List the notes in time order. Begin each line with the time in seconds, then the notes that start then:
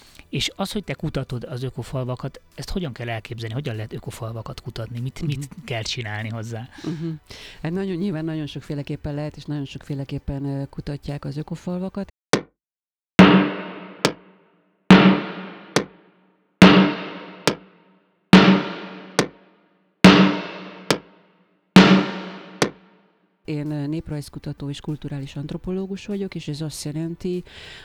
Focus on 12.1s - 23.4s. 12.33 kick
13.19 snare
14.05 kick
14.90 snare
15.76 kick
16.62 snare
17.47 kick
18.33 snare
19.19 kick
20.04 snare
20.91 kick
21.76 snare
22.62 kick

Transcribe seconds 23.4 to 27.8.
Én néprajzkutató és kulturális antropológus vagyok, és ez azt jelenti,